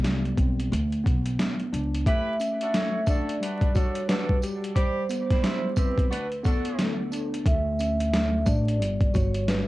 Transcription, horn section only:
2.06 2.33 E4 loud
2.06 2.33 G4 loud
2.06 2.33 B4 loud
2.62 2.72 D4 medium
2.62 2.72 F#4 medium
2.62 2.72 A4 medium
2.75 3.02 F#4 medium
2.75 3.02 A4 medium
2.75 3.02 C#5 medium
3.07 3.34 D4 medium
3.07 3.34 F#4 medium
3.07 3.34 A4 medium
3.41 3.68 D4 medium
3.41 3.68 F#4 medium
3.41 3.68 B4 medium
3.75 4.02 D4 medium
3.75 4.02 F#4 medium
3.75 4.02 A4 loud
4.09 4.36 D4 loud
4.09 4.36 F#4 loud
4.09 4.36 A4 loud
4.75 5.02 G4 loud
4.75 5.02 D5 loud
4.75 5.02 B5 loud
5.30 5.41 E4 medium
5.30 5.41 G4 medium
5.30 5.41 C5 loud
5.43 5.70 E4 medium
5.43 5.70 C5 medium
5.43 5.70 E5 loud
5.76 6.04 C4 medium
5.76 6.04 E4 medium
5.76 6.04 G4 medium
6.10 6.26 D4 medium
6.10 6.26 F#4 loud
6.10 6.26 B4 loud
6.44 6.95 D4 medium
6.44 6.95 F#4 medium
6.44 6.95 A4 medium

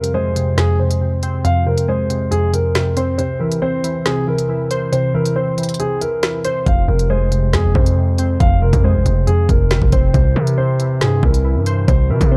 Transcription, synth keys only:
0.00 0.56 F2 loud
0.00 0.35 C3 medium
0.14 1.23 G#3 medium
0.36 0.78 C3 medium
0.58 1.44 F2 medium
0.80 1.00 C3 medium
1.01 1.65 C3 medium
1.23 2.32 C4 medium
1.45 2.30 F2 loud
1.67 2.09 C3 medium
1.88 2.97 G#3 medium
2.10 2.52 C3 medium
2.32 3.19 F2 medium
2.53 2.74 C3 medium
2.75 3.18 C3 medium
2.97 3.19 C4 medium
3.19 4.04 C3 loud
3.41 3.83 E3 medium
3.62 4.71 C4 medium
3.84 4.26 E3 medium
4.05 4.91 C3 medium
4.27 4.48 E3 medium
4.49 5.13 E3 medium
4.71 5.80 C5 medium
4.92 5.78 C3 medium
5.14 5.57 E3 medium
5.36 6.45 C4 medium
5.58 6.00 E3 medium
5.79 6.66 C3 medium
6.01 6.22 E3 medium
6.23 6.66 E3 medium
6.45 6.66 C5 medium
6.67 7.52 F2 loud
6.88 7.31 C3 medium
7.10 8.19 G#3 medium
7.32 7.74 C3 medium
7.53 8.39 F2 medium
7.75 7.96 C3 medium
7.97 8.61 C3 medium
8.19 9.27 C4 medium
8.40 9.26 F2 loud
8.62 9.04 C3 medium
8.84 9.93 G#3 medium
9.06 9.48 C3 medium
9.27 10.14 F2 medium
9.49 9.70 C3 medium
9.71 10.13 C3 medium
9.93 10.14 C4 medium
10.14 11.00 C3 loud
10.36 10.78 E3 medium
10.58 11.66 C4 medium
10.80 11.22 E3 medium
11.01 11.87 C3 medium
11.23 11.43 E3 medium
11.45 12.09 E3 medium
11.67 12.37 C5 medium
11.88 12.37 C3 loud
12.10 12.37 E3 medium
12.32 12.37 C4 medium

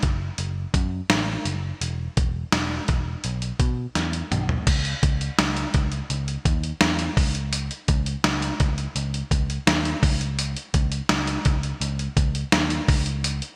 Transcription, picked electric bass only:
0.03 0.29 F#1 medium
0.39 0.64 F#1 loud
0.74 1.00 F#2 medium
1.10 1.36 A1 medium
1.45 1.71 F#1 medium
1.81 2.07 E1 medium
2.17 2.43 E1 medium
2.53 2.78 E1 medium
2.89 3.14 E1 medium
3.25 3.50 B1 medium
3.60 3.85 B2 medium
3.96 4.21 E2 medium
4.31 4.57 B1 medium
4.67 4.93 C#2 loud
5.03 5.29 C#2 loud
5.39 5.64 C#2 medium
5.74 6.00 C#2 medium
6.10 6.36 C#2 medium
6.45 6.71 D#2 medium
6.82 7.07 E2 medium
7.17 7.69 C#2 medium
7.88 8.14 C#2 medium
8.24 8.50 C#2 medium
8.60 8.86 C#2 medium
8.96 9.21 C#2 loud
9.31 9.57 C#2 medium
9.67 9.93 D#2 medium
10.03 10.54 C#2 medium
10.74 11.00 C#2 medium
11.10 11.36 C#2 medium
11.46 11.71 C#2 medium
11.81 12.07 C#2 loud
12.17 12.42 C#2 loud
12.53 12.79 D#2 medium
12.88 13.40 C#2 loud

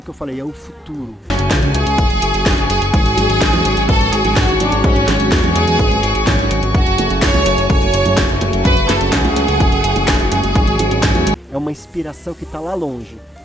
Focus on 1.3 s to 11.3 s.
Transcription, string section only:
1.30 2.90 A3 medium
1.30 10.51 F#4 medium
1.30 6.70 G#5 medium
1.30 10.51 C#6 medium
2.93 6.71 C#5 medium
6.75 10.52 A3 medium
6.75 8.63 G#5 medium
8.65 10.54 F#5 medium
10.56 11.34 F#4 medium
10.56 11.34 C#5 medium
10.56 11.34 G#5 medium
10.56 11.34 C#6 medium

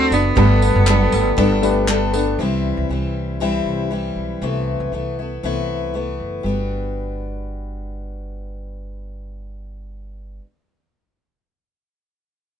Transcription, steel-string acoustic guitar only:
0.00 0.11 D3 medium
0.00 0.11 A3 medium
0.00 0.11 D4 medium
0.10 0.36 A3 medium
0.10 0.36 D4 soft
0.10 0.36 F#4 medium
0.35 0.87 G3 medium
0.35 0.87 B3 medium
0.35 0.87 D4 medium
0.35 0.88 A4 medium
0.87 1.36 G3 medium
0.87 1.37 B3 medium
0.87 1.37 D4 medium
0.87 1.37 A4 medium
1.37 1.87 G3 medium
1.37 1.87 B3 loud
1.37 1.88 D4 loud
1.37 1.89 A4 loud
1.88 2.13 G3 medium
1.88 2.13 B3 medium
1.88 2.13 D4 medium
1.88 2.12 A4 medium
2.13 2.40 B3 medium
2.13 2.39 D4 medium
2.13 2.39 A4 medium
2.39 2.90 C3 medium
2.39 2.90 E3 medium
2.39 2.90 G3 medium
2.39 2.92 C4 medium
2.39 2.92 E4 medium
2.90 3.41 E3 medium
2.90 3.40 G3 medium
2.90 3.41 C4 medium
2.90 3.42 E4 medium
3.40 3.91 C3 medium
3.40 3.90 E3 medium
3.40 3.90 G3 medium
3.40 3.92 C4 medium
3.40 3.92 E4 loud
3.91 4.42 E3 medium
3.91 4.42 G3 medium
3.91 4.43 C4 medium
3.91 4.43 E4 medium
4.42 4.92 C3 medium
4.42 4.92 E3 medium
4.42 4.92 A3 medium
4.42 4.94 B3 medium
4.42 4.93 E4 medium
4.93 5.18 E3 medium
4.93 5.18 A3 medium
4.93 5.19 B3 medium
4.93 5.17 E4 medium
5.19 5.43 A3 soft
5.19 5.44 B3 soft
5.19 5.44 E4 soft
5.43 5.94 C3 medium
5.43 5.93 E3 medium
5.43 5.94 A3 medium
5.43 5.95 B3 medium
5.43 5.95 E4 medium
5.94 6.43 E3 medium
5.94 6.45 A3 medium
5.94 6.46 B3 medium
5.94 6.46 E4 medium
6.43 10.41 G3 medium
6.43 10.44 B3 medium
6.48 10.46 D4 medium
6.48 10.47 F#4 medium

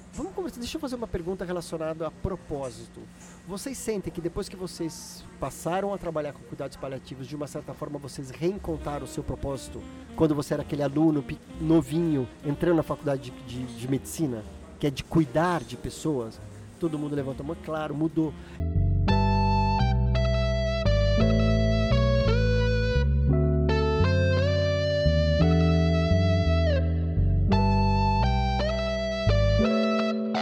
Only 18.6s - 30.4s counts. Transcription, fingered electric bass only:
18.75 19.06 F#1 medium
19.10 19.75 G1 medium
19.80 20.80 B1 medium
20.85 21.16 G#1 medium
21.20 21.86 A1 medium
21.91 22.21 B1 medium
22.25 22.91 A1 medium
22.95 23.26 C#2 medium
23.30 23.96 D2 medium
24.00 25.01 F#2 medium
25.06 25.37 D#2 medium
25.41 26.06 E2 medium
26.11 26.42 F#2 medium
26.46 27.11 E2 medium
27.17 27.47 F#1 medium
27.52 28.21 G1 medium
28.21 29.22 B1 medium
29.27 29.58 G#1 medium

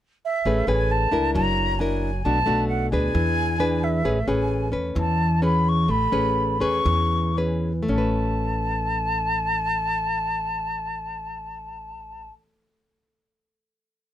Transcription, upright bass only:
0.45 0.66 A1 medium
0.67 1.09 A1 medium
1.12 1.33 C#2 medium
1.35 2.21 F#1 loud
2.25 2.46 B1 medium
2.48 2.90 B1 medium
2.93 3.14 D2 medium
3.15 4.01 E2 loud
4.05 4.26 A1 medium
4.27 4.70 A1 medium
4.73 4.94 E2 medium
4.96 5.85 E2 loud
5.88 6.11 A1 medium
6.12 6.58 A1 medium
6.62 6.84 E2 medium
6.86 7.84 E2 loud
7.88 12.29 A1 medium

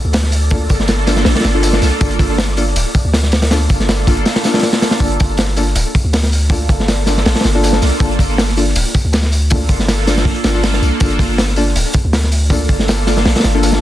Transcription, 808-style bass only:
0.04 0.68 D2 medium
0.70 1.25 G1 medium
1.26 1.35 A#1 loud
1.45 1.81 G1 medium
1.82 1.91 C2 medium
2.01 2.18 G1 loud
2.19 2.74 G1 medium
2.76 2.85 D1 medium
3.05 3.68 D2 medium
3.70 4.25 G1 medium
5.00 5.18 G1 loud
5.21 5.75 G1 medium
5.76 5.85 D1 medium
6.04 6.68 D2 medium
6.69 7.24 G1 medium
7.26 7.35 A#1 loud
7.45 7.81 G1 medium
7.82 7.91 C2 medium
8.00 8.18 G1 loud
8.19 8.74 G1 medium
8.76 8.85 D1 medium
9.05 9.68 D2 medium
9.69 10.24 G1 medium
10.25 10.34 A#1 loud
10.45 10.81 G1 medium
10.82 10.91 C2 medium
11.01 11.18 G1 loud
11.19 11.74 G1 medium
11.76 11.85 D1 medium
12.04 12.68 D2 medium
12.69 13.24 G1 medium
13.26 13.35 A#1 loud
13.45 13.81 G1 medium

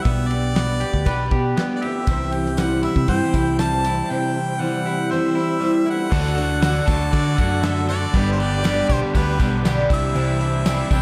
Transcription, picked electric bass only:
0.05 0.83 B1 medium
0.93 1.05 D2 medium
1.06 1.29 B1 medium
1.31 1.54 B2 medium
2.08 2.86 C2 loud
2.96 3.07 C3 medium
3.08 3.20 G2 medium
3.34 4.01 C2 medium
6.12 6.79 D2 loud
6.88 7.10 D2 loud
7.13 7.35 D3 medium
7.38 8.05 F#2 medium
8.14 8.81 G1 loud
8.90 9.01 B1 medium
9.15 9.37 D2 medium
9.40 9.84 B1 medium
9.90 10.13 C2 medium
10.15 10.82 C2 loud
10.91 11.02 C2 loud

